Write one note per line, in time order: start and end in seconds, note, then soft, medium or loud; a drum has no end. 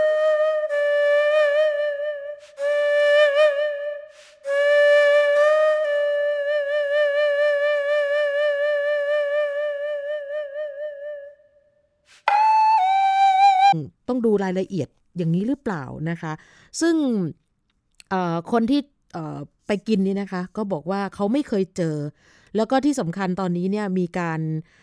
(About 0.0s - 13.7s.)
0.00 0.66 D#5 medium
0.69 1.28 D5 medium
1.28 1.40 D#5 medium
1.40 1.60 D5 medium
1.60 1.72 D#5 medium
1.72 2.29 D5 medium
2.59 3.95 D5 medium
4.45 5.38 D5 medium
5.36 5.86 D#5 medium
5.84 11.24 D5 medium
12.28 12.80 A5 medium
12.28 taiko rim soft
12.78 13.72 G5 medium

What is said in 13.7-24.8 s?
ต้องดูรายละเอียดอย่างนี้หรือเปล่านะคะซึ่งคนที่ไปกินนี่นะคะ ก็บอกว่าเขาไม่เคยเจอแล้วก็ที่สำคัญตอนนี้เนี่ยมีการ